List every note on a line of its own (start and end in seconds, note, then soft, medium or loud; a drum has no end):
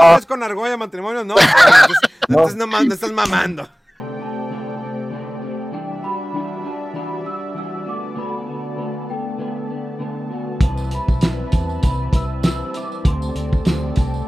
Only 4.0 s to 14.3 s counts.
4.00 5.69 C3 medium
4.00 4.19 D3 medium
4.00 4.20 A3 medium
4.00 4.20 C4 medium
4.00 4.18 G4 medium
4.00 5.70 A4 medium
4.00 5.70 D5 medium
4.00 5.70 G5 medium
4.00 4.23 C6 medium
4.20 4.50 A3 soft
4.20 4.50 C4 soft
4.20 4.50 G4 medium
4.20 5.39 A5 medium
4.50 4.81 D3 medium
4.50 4.81 A3 medium
4.50 4.81 C4 medium
4.50 4.79 G4 medium
4.80 5.11 A3 soft
4.80 5.12 C4 soft
4.80 5.11 G4 soft
5.10 5.41 D3 medium
5.10 5.42 A3 medium
5.10 5.42 C4 medium
5.10 5.39 G4 medium
5.41 5.72 A3 soft
5.41 5.73 C4 medium
5.41 5.72 G4 medium
5.71 6.02 E3 medium
5.71 6.03 G3 medium
5.71 7.84 G3 medium
5.71 7.84 D4 medium
5.71 6.02 D4 medium
5.71 10.56 D5 medium
5.71 7.84 E5 medium
5.71 6.04 G5 medium
6.02 6.33 G3 soft
6.02 6.33 D4 soft
6.02 6.33 F#4 medium
6.02 6.66 B5 loud
6.33 6.63 E3 medium
6.33 6.64 G3 medium
6.33 6.64 D4 medium
6.33 6.62 F#4 medium
6.63 6.93 G3 soft
6.63 6.94 D4 medium
6.63 6.94 F#4 medium
6.63 6.93 A5 medium
6.93 7.24 E3 medium
6.93 7.25 G3 medium
6.93 7.25 D4 medium
6.93 7.23 F#4 medium
6.93 7.27 B5 loud
7.24 7.54 G3 soft
7.24 7.56 D4 soft
7.24 7.55 F#4 medium
7.24 7.57 E6 loud
7.54 7.85 E3 medium
7.54 7.86 G3 medium
7.54 7.86 D4 medium
7.54 7.83 F#4 medium
7.54 7.88 E6 medium
7.84 10.57 D3 medium
7.84 8.15 A3 soft
7.84 10.57 B3 medium
7.84 8.15 B3 medium
7.84 8.16 F#4 medium
7.84 10.57 A4 medium
7.84 14.28 A5 medium
7.88 8.19 D6 medium
8.15 8.46 D3 medium
8.15 8.47 A3 medium
8.15 8.46 B3 medium
8.15 8.44 F#4 medium
8.15 9.12 B5 medium
8.45 8.77 A3 soft
8.45 8.78 B3 soft
8.45 8.77 F#4 medium
8.76 9.07 D3 medium
8.76 9.08 A3 medium
8.76 9.07 B3 medium
8.76 9.09 F#4 medium
9.09 9.38 A3 soft
9.09 9.39 B3 soft
9.09 10.27 G5 medium
9.38 9.69 D3 medium
9.38 9.69 A3 medium
9.38 9.69 B3 medium
9.70 9.99 A3 soft
9.70 10.00 B3 soft
9.99 10.30 D3 medium
9.99 10.30 A3 medium
9.99 10.30 B3 medium
10.29 10.61 A3 medium
10.29 10.61 B3 medium
10.29 10.60 F#4 medium
10.60 10.98 C2 loud
10.60 10.91 C3 medium
10.60 10.91 E3 medium
10.60 10.91 G3 medium
10.60 14.28 C4 medium
10.60 10.92 C4 medium
10.60 10.90 E4 medium
10.60 13.03 B4 medium
10.60 10.89 B4 medium
10.60 13.03 E5 medium
10.60 10.93 A5 medium
10.60 kick loud
10.60 closed hi-hat medium
10.77 tambourine soft
10.91 11.20 G3 soft
10.91 11.21 C4 soft
10.91 11.22 E4 medium
10.91 11.21 B4 soft
10.91 closed hi-hat medium
10.91 tambourine soft
10.95 11.56 B5 medium
11.08 11.44 B1 medium
11.08 kick medium
11.08 tambourine soft
11.21 11.52 G3 medium
11.21 11.52 C4 medium
11.21 11.51 E4 medium
11.21 11.50 B4 medium
11.21 snare loud
11.21 closed hi-hat medium
11.21 tambourine medium
11.51 11.77 E2 medium
11.51 11.82 G3 soft
11.51 11.82 C4 soft
11.51 11.83 E4 medium
11.51 11.82 B4 medium
11.51 11.85 A5 medium
11.51 kick medium
11.51 closed hi-hat medium
11.51 tambourine soft
11.69 tambourine soft
11.82 12.08 C2 medium
11.82 12.13 C3 medium
11.82 12.13 E3 medium
11.82 12.13 G3 medium
11.82 12.14 C4 medium
11.82 12.12 E4 medium
11.82 12.11 B4 medium
11.82 12.15 B5 medium
11.82 kick medium
11.82 closed hi-hat medium
11.82 tambourine medium
12.12 12.62 C2 medium
12.12 12.42 G3 soft
12.12 12.43 C4 soft
12.12 12.44 E4 soft
12.12 12.43 B4 medium
12.12 kick medium
12.12 closed hi-hat medium
12.12 tambourine soft
12.16 12.45 E6 loud
12.43 12.74 G3 medium
12.43 12.75 C4 medium
12.43 12.74 E4 medium
12.43 12.72 B4 medium
12.43 12.76 E6 loud
12.43 snare loud
12.43 closed hi-hat medium
12.43 tambourine loud
12.74 13.05 G3 soft
12.74 13.05 C4 medium
12.74 13.05 E4 medium
12.74 13.04 B4 medium
12.74 13.07 D6 medium
12.74 closed hi-hat medium
12.74 tambourine soft
12.92 tambourine soft
13.05 13.29 D2 loud
13.05 13.35 D3 medium
13.05 13.36 A3 medium
13.05 13.36 C4 medium
13.05 13.34 G4 medium
13.05 14.28 A4 medium
13.05 14.28 D5 medium
13.05 14.00 C6 medium
13.05 kick loud
13.05 closed hi-hat medium
13.22 tambourine soft
13.35 13.60 D2 medium
13.35 13.66 A3 soft
13.35 13.67 C4 soft
13.35 13.66 G4 medium
13.35 closed hi-hat medium
13.35 tambourine soft
13.53 kick medium
13.53 tambourine soft
13.65 13.90 D2 medium
13.65 13.96 D3 medium
13.65 13.97 A3 medium
13.65 13.97 C4 medium
13.65 13.95 G4 medium
13.65 snare loud
13.65 closed hi-hat medium
13.65 tambourine medium
13.96 14.21 C2 medium
13.96 14.28 C4 soft
13.96 14.27 G4 medium
13.96 14.28 A5 medium
13.96 kick medium
13.96 closed hi-hat medium
13.96 tambourine soft
14.00 14.27 A3 soft
14.14 tambourine soft